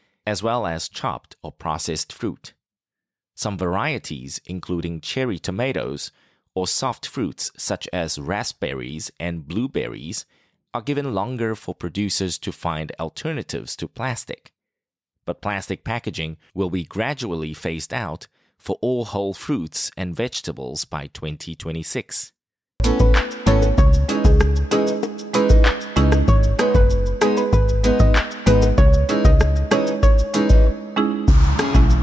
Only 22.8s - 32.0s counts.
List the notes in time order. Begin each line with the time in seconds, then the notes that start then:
Already playing: A1
22.84 A3 B3 C#4 E4 A4, closed hi-hat, shaker
23.00 A1 B3 C#4 A4 B4, kick, high bongo, shaker
23.15 clap, shaker
23.31 shaker
23.46 G#1 A3 B3 C#4 E4 A4 C#5, closed hi-hat, low bongo, shaker
23.62 high bongo, shaker
23.78 C#2 C#5, kick, high bongo, shaker
23.93 shaker
24.09 E3 G#3 C#4 D#4 E4 G#4, closed hi-hat, high bongo, shaker
24.25 C#2 G#4, kick, high bongo, shaker
24.40 cross-stick, shaker
24.56 shaker
24.71 E3 G#3 C#4 D#4 E4 G#4, closed hi-hat, low bongo, shaker
24.87 shaker
25.03 high bongo, shaker
25.19 shaker
25.33 E3 G#3 C#4 D#4 E4 G#4 B4, closed hi-hat, shaker
25.49 E3 G#3 D#4, kick, high bongo, shaker
25.65 clap, shaker
25.81 shaker
25.96 C#2 E3 G#3 C#4 D#4 E4 G#4, closed hi-hat, low bongo, shaker
26.12 cross-stick, high bongo, shaker
26.28 G#1 C#5, kick, high bongo, shaker
26.43 shaker
26.59 G#3 B3 D#4 G#4 B4, cross-stick, closed hi-hat, high bongo, shaker
26.75 F#1 B4, kick, high bongo, shaker
26.90 shaker
27.06 shaker
27.21 G#3 B3 D#4 G#4 B4, cross-stick, closed hi-hat, low bongo, shaker
27.37 B4, shaker
27.53 G#1 B4, kick, high bongo, shaker
27.69 shaker
27.84 G#3 B3 D#4 G#4 B4, closed hi-hat, shaker
28.00 G#1 G#3 B3 D#4 D#5, kick, high bongo, shaker
28.16 clap, shaker
28.31 shaker
28.46 G#1 G#3 B3 D#4 G#4 B4, closed hi-hat, low bongo, shaker
28.62 high bongo, shaker
28.78 C#2 C#5, kick, high bongo, shaker
28.94 shaker
29.09 E3 G#3 C#4 D#4 E4 G#4, closed hi-hat, high bongo, shaker
29.25 C#2 D#5, kick, high bongo, shaker
29.40 cross-stick, shaker
29.56 shaker
29.71 E3 G#3 C#4 D#4 E4 G#4 C#5, cross-stick, closed hi-hat, high bongo, low bongo, shaker
29.87 shaker
30.03 C#5, kick, high bongo, shaker
30.19 shaker
30.34 E3 G#3 C#4 D#4 E4 G#4, closed hi-hat, shaker
30.49 E3 G#3 D#4, kick, shaker
30.96 G#3 C#4 D#4 E4 G#4
31.28 C#2, kick, downlifter, shaker
31.43 shaker
31.59 C#4 E4 G#4, cross-stick, closed hi-hat, shaker
31.74 B1 E3 G#3 C#4 E4, kick, shaker
31.90 shaker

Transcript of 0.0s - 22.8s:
as well as chopped or processed fruit. Some varieties, including cherry tomatoes or soft fruits such as raspberries and blueberries, are given longer for producers to find alternatives to plastic but plastic packaging will be gradually phased out for all whole fruits and vegetables by 2026.